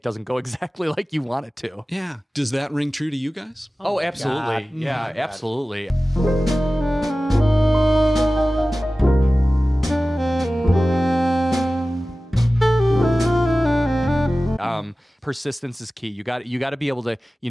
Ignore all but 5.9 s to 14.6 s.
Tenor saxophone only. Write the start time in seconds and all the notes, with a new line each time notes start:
6.50 D#4
6.81 D4
7.10 C#4
7.40 D#4
9.89 D4
10.17 C4
10.44 A#3
10.73 C4
12.61 A4
12.79 G4
13.03 E4
13.26 F4
13.46 E4
13.65 D4
13.86 C4
14.08 D4
14.27 F3
14.47 A3